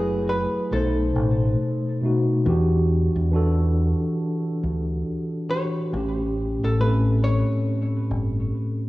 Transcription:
Already playing: F#1 F#3 A3 E4 G#4 A4 B4
0.29 B4
0.70 B1 B2 A3 D#4 A4
0.75 C5
1.16 A1
2.01 B2 A3 D#4
2.06 F#4
2.45 E2 E3 D4 F#4
2.49 G4
3.16 E2
3.31 E3 D4 F#4
3.36 A4
4.63 D2
5.49 E3 D4 F#4 C#5
5.54 G4
5.92 A1 A2 A3 C#4
5.97 G4
6.26 B4
6.63 A1 A4
6.79 A2 A3 C4 B4
6.83 A4
6.88 C#4
7.24 C#5
8.11 G1

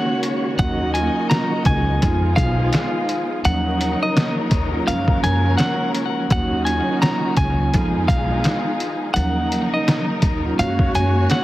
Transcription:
Already playing: C#3 D#3 G#3 A#3 C#4 F#4 C#5 F#5
0.23 closed hi-hat
0.59 D#2 F#3 A#3 C#4 D#4 F#4 D#5 F#5, kick, closed hi-hat
0.94 F#3 A#3 C#4 F4 G#5, closed hi-hat
1.30 F#3 A#3 C#4 F4 A#5, snare, closed hi-hat
1.65 C#2 G#5, kick, closed hi-hat
2.01 F2 D#3 F3 G#3 B3 D#4 F4 G#4, kick, closed hi-hat
2.36 B1 F5, kick, closed hi-hat
2.73 snare, closed hi-hat
3.09 closed hi-hat
3.45 D#2 C#3 D#3 F3 F#3 A#3 C#4 D#4 A#4 F#5, closed hi-hat
3.81 closed hi-hat
4.03 D#5
4.17 snare, closed hi-hat
4.51 D#2, kick, closed hi-hat
4.73 F#3 A#3 C#4 F4
4.87 F#2 F3 F#3 G#3 A#3 C#4 A#4 F5, closed hi-hat
5.08 kick
5.23 F#2 G#5, closed hi-hat
5.57 F#5, snare, closed hi-hat
5.95 closed hi-hat
6.30 D#2 C#3 D#3 F#3 A#3 C#4 D#4 F#4 F#5, kick, closed hi-hat
6.65 F#3 A#3 C#4 F4 G#5, closed hi-hat
7.02 F#3 A#3 C#4 F4 A#5, snare, closed hi-hat
7.37 C#2 G#5, kick, closed hi-hat
7.73 F2 D#3 F3 G#3 B3 D#4 F4 G#4, kick, closed hi-hat
8.08 B1 F5, kick, closed hi-hat
8.44 snare, closed hi-hat
8.80 closed hi-hat
9.14 D#2 C#3 D#3 F3 F#3 A#3 C#4 D#4 A#4 F#5, closed hi-hat
9.52 closed hi-hat
9.74 D#5
9.88 snare, closed hi-hat
10.22 D#2, kick, closed hi-hat
10.45 F#3 A#3 C#4 F4
10.58 F#2 G#3 A#3 C#4 F#4 C#5 F5, closed hi-hat
10.79 kick
10.95 F#2 G#5, closed hi-hat
11.30 F#5, snare, closed hi-hat

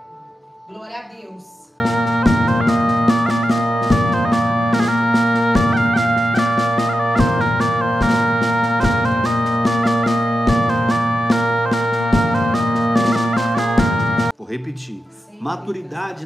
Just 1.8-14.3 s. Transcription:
Already playing: A#2 A#3 A#4
1.85 snare
2.06 snare
2.23 A#4 C5, concert bass drum, snare
2.47 C5, snare
2.61 F5
2.67 D#5, snare
2.88 snare
3.08 D5, snare
3.26 F5, snare
3.30 D5
3.43 F5
3.50 D#5, snare
3.90 D5, concert bass drum, snare
4.11 C5, snare
4.25 D#5
4.32 D5, snare
4.73 A#4, snare
4.80 G#4
4.88 A#4
5.14 snare
5.34 snare
5.55 D5, concert bass drum, snare
5.73 G5, snare
5.77 F5
5.94 F5 G5, snare
6.17 snare
6.35 G5, snare
6.39 D5
6.58 snare
6.78 D#5, snare
6.89 F5
6.93 D#5
7.00 D5
7.15 C5 F5, concert bass drum, snare
7.40 A#4, snare
7.60 D5, snare
7.81 C5
8.01 A#4, concert bass drum, snare
8.42 snare
8.63 snare
8.80 C5, concert bass drum, snare
8.84 A#4
9.04 C5, snare
9.24 D#5, snare
9.45 snare
9.65 D5, snare
9.84 D5 F5, snare
10.04 D#5 F5, snare
10.47 D5, concert bass drum, snare
10.68 C5, snare
10.89 D5, snare
11.30 A#4, snare
11.65 C5
11.71 A#4, snare
11.92 snare
12.13 concert bass drum, snare
12.34 C5, snare
12.54 D#5, snare
12.75 snare
12.96 D5, snare
13.12 D5 F5, snare
13.33 C5 F5, snare
13.55 G#4 D5, snare
13.78 A#4, concert bass drum, snare
13.98 snare
14.18 snare

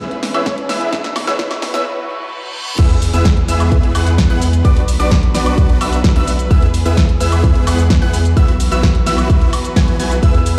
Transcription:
Already playing: E3 G#3 B3 G#4 B4, riser
0.00 B3 E4 G#4 B4 E5 E6
0.11 closed hi-hat
0.23 snare, open hi-hat
0.34 B3 E4 G#4 B4 C#5 E5 E6, closed hi-hat, high woodblock
0.46 C#5, kick, snare, closed hi-hat
0.58 closed hi-hat
0.69 B3 E4 G#4 B4 E5 E6, snare, open hi-hat
0.81 E5, closed hi-hat
0.92 F#3 B3 E4 F#4 G#4 B4 E5 E6, kick, snare, closed hi-hat
1.04 snare, closed hi-hat
1.16 snare, open hi-hat, high woodblock
1.27 B3 E4 G#4 B4 C#5 E5 E6, snare, closed hi-hat
1.39 B3 E4 G#4 B4 E5 E6, kick, snare, closed hi-hat
1.51 snare, closed hi-hat, high woodblock
1.62 snare, open hi-hat
1.74 B3 E4 G#4 B4 C#5 E5 E6, snare, closed hi-hat
1.86 reverse cymbal
2.79 E2 E3 G#3 B3 E4 G#4 B4 E5 E6, kick, closed hi-hat, crash, impact, cabasa
2.90 closed hi-hat
3.02 open hi-hat, cabasa
3.14 E2 B3 E4 G#4 B4 E5 E6, closed hi-hat, cabasa
3.25 kick, snare, closed hi-hat, cabasa
3.37 closed hi-hat
3.48 E2 B3 E4 G#4 B4 E5 E6, open hi-hat, cabasa
3.60 closed hi-hat, cabasa, high woodblock
3.72 kick, closed hi-hat, cabasa
3.83 closed hi-hat
3.95 E2 B3 E4 G#4 B4 F#5 F#6, open hi-hat, cabasa, high woodblock
4.07 closed hi-hat, cabasa
4.18 kick, snare, closed hi-hat, cabasa
4.30 E2 B3 E4 G#4 B4 F#5 F#6, closed hi-hat
4.42 open hi-hat, cabasa
4.53 closed hi-hat, cabasa
4.65 B1 D3 F#3 B3 D4 F#4 B4 D5 D6, kick, closed hi-hat, cabasa
4.77 closed hi-hat
4.88 open hi-hat, cabasa
5.00 B1 B3 D4 F#4 B4 D5 D6, closed hi-hat, cabasa
5.11 kick, snare, closed hi-hat, cabasa
5.23 closed hi-hat
5.34 B1 B3 D4 F#4 B4 D5 D6, snare, open hi-hat, cabasa
5.46 closed hi-hat, cabasa, high woodblock
5.58 kick, closed hi-hat, cabasa
5.69 closed hi-hat
5.81 B1 B3 D4 F#4 B4 E5 E6, open hi-hat, cabasa, high woodblock
5.93 closed hi-hat, cabasa
6.04 kick, snare, closed hi-hat, cabasa
6.16 B1 B3 D4 F#4 B4 E5 E6, closed hi-hat
6.27 open hi-hat, cabasa
6.39 closed hi-hat, cabasa
6.51 E2 E3 G#3 B3 E4 G#4 B4 E5 E6, kick, closed hi-hat, cabasa
6.62 closed hi-hat
6.74 open hi-hat, cabasa
6.86 E2 B3 E4 G#4 B4 E5 E6, closed hi-hat, cabasa
6.97 kick, snare, closed hi-hat, cabasa
7.09 closed hi-hat
7.20 E2 B3 E4 G#4 B4 E5 E6, open hi-hat, cabasa
7.32 closed hi-hat, cabasa, high woodblock
7.44 kick, closed hi-hat, cabasa
7.55 closed hi-hat
7.67 E2 B3 E4 G#4 B4 F#5 F#6, open hi-hat, cabasa, high woodblock
7.79 closed hi-hat, cabasa
7.90 kick, snare, closed hi-hat, cabasa
8.02 E2 B3 E4 G#4 B4 F#5 F#6, closed hi-hat
8.13 open hi-hat, cabasa
8.25 closed hi-hat, cabasa
8.37 B1 F#3 B3 E4 F#4 B4 E5 E6, kick, closed hi-hat, cabasa
8.48 closed hi-hat
8.60 open hi-hat, cabasa
8.72 B1 B3 E4 F#4 B4 E5 E6, closed hi-hat, cabasa
8.83 kick, snare, closed hi-hat, cabasa
8.95 closed hi-hat
9.06 B1 B3 E4 F#4 B4 E5 E6, snare, open hi-hat, cabasa
9.18 closed hi-hat, cabasa, high woodblock
9.30 kick, closed hi-hat, cabasa
9.41 closed hi-hat
9.53 open hi-hat, cabasa, high woodblock
9.65 closed hi-hat, cabasa
9.76 B1 B3 E4 F#4 B4 G#5 G#6, kick, snare, closed hi-hat, cabasa
9.88 closed hi-hat
10.00 B1 B3 E4 F#4 B4 G#5 G#6, open hi-hat, cabasa
10.11 closed hi-hat, cabasa
10.23 E2 G#3 B3 E4 G#4 B4 E5 E6, kick, closed hi-hat, ride, cabasa
10.34 closed hi-hat
10.46 open hi-hat, cabasa

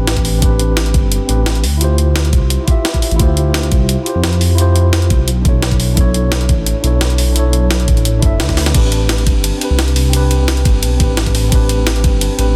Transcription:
Already playing: A1 C4 D4 G4 B4
0.07 snare, closed hi-hat
0.17 kick, closed hi-hat
0.25 open hi-hat
0.39 C4 D4, kick, closed hi-hat
0.43 G4 B4
0.59 closed hi-hat
0.77 snare, closed hi-hat
0.86 closed hi-hat
0.94 G1, kick, closed hi-hat
1.12 closed hi-hat
1.27 A1 C4 D4 G4 B4, closed hi-hat
1.46 snare, closed hi-hat
1.55 closed hi-hat
1.63 D2, open hi-hat
1.77 E4 F4, closed hi-hat
1.82 G4 C5
1.98 closed hi-hat
2.16 snare, closed hi-hat
2.25 closed hi-hat
2.33 C2, kick, closed hi-hat
2.50 closed hi-hat
2.64 E4 F4, kick, closed hi-hat
2.69 G4 E5
2.85 snare, closed hi-hat
2.94 kick, closed hi-hat
3.02 open hi-hat
3.11 A1, closed hi-hat
3.16 D2 E4 F4, kick, closed hi-hat
3.21 G4 C5
3.37 closed hi-hat
3.54 snare, closed hi-hat
3.63 closed hi-hat
3.72 C2, kick, closed hi-hat
3.89 closed hi-hat
4.03 E4 F4, closed hi-hat
4.07 G4 C5
4.15 F2
4.24 snare, closed hi-hat
4.33 closed hi-hat
4.41 open hi-hat
4.55 E4 F4, closed hi-hat
4.59 G4 C5
4.76 closed hi-hat
4.93 snare, closed hi-hat
5.02 closed hi-hat
5.10 C2, kick, closed hi-hat
5.28 B1, closed hi-hat
5.42 B1 D4 E4, kick, closed hi-hat
5.46 A4 C#5
5.62 snare, closed hi-hat
5.72 kick, closed hi-hat
5.80 open hi-hat
5.94 D4 E4, kick, closed hi-hat
5.98 A4 C#5
6.14 closed hi-hat
6.32 snare, closed hi-hat
6.41 closed hi-hat
6.49 A1, kick, closed hi-hat
6.66 closed hi-hat
6.80 B1 D4 E4, closed hi-hat
6.85 A4 C#5
7.01 snare, closed hi-hat
7.10 closed hi-hat
7.18 open hi-hat
7.32 D4 E4, closed hi-hat
7.37 A4 C#5
7.53 closed hi-hat
7.71 snare, closed hi-hat
7.80 closed hi-hat
7.88 A1, kick, closed hi-hat
7.97 closed hi-hat
8.05 closed hi-hat
8.19 F#1 D4 E4, kick, closed hi-hat
8.24 A4 E5
8.40 D2, snare, closed hi-hat
8.49 kick, snare, closed hi-hat
8.57 snare, open hi-hat
8.66 snare, closed hi-hat
8.71 A1 C4 D4, kick, closed hi-hat, crash, ride
8.76 G4 B4
8.92 closed hi-hat, ride
9.09 snare, closed hi-hat, ride
9.18 closed hi-hat
9.27 G1, kick, closed hi-hat, ride
9.44 closed hi-hat, ride
9.58 C4 D4, closed hi-hat, ride
9.62 G4 B4
9.70 C2
9.79 snare, closed hi-hat, ride
9.88 closed hi-hat
9.96 open hi-hat, ride
10.10 C4 D4, closed hi-hat, ride
10.14 G4 B4
10.31 closed hi-hat, ride
10.48 snare, closed hi-hat, ride
10.57 closed hi-hat
10.65 G1, kick, closed hi-hat, ride
10.82 B1, closed hi-hat, ride
10.97 A1 C4 D4, kick, closed hi-hat, ride
11.01 G4 B4
11.17 snare, closed hi-hat, ride
11.26 kick, closed hi-hat
11.35 open hi-hat, ride
11.48 C4 D4, kick, closed hi-hat, ride
11.53 G4 B4
11.69 closed hi-hat, ride
11.87 snare, closed hi-hat, ride
11.96 closed hi-hat
12.04 G1, kick, closed hi-hat, ride
12.21 closed hi-hat, ride
12.37 A1 C4 D4 G4 B4, closed hi-hat, ride

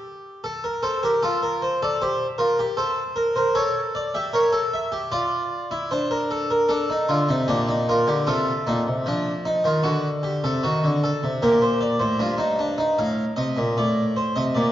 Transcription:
Already playing: G4
0.44 A4
0.64 A#4
0.83 A4 C5
1.03 G4 A#4
1.23 F4 A4
1.43 A#4
1.62 C5
1.82 A4 D5
2.01 G4 C5
2.38 F4 A#4
2.59 G4
2.77 A4 C5
3.16 A#4
3.36 A#4 C5
3.55 A4 C#5
3.95 D5
4.14 G4 E5
4.33 A#4 C#5
4.53 A4
4.74 E5
4.92 G4
5.12 F4 D5
5.71 E4
5.91 D4 C5
6.11 A#4
6.31 A4
6.51 A#4
6.69 D4 A4
6.90 D#4
7.09 D3 F4
7.29 C3 D#4
7.48 A#2 D4 G4
7.68 D#4
7.89 F4 A#4
8.07 D3 G4
8.27 C3 F4 A4
8.67 A#2 D#4
8.87 C3
9.06 F3 D4
9.45 D#4
9.64 D#3 F4
9.83 D3 F#4
10.23 G4
10.44 C3 A4
10.64 D#3 F#4
10.84 D3
11.04 A4
11.23 C3
11.43 A#2 G4 A#4
11.62 C5
11.81 D5
12.00 A2 C5
12.19 G2 F4
12.38 D#4
12.59 D4
12.78 D#4
12.99 A2 F5
13.36 C3 D#5
13.57 A#2
13.77 A2 D5
14.16 C5
14.36 C3 D#5
14.55 A#2 D5

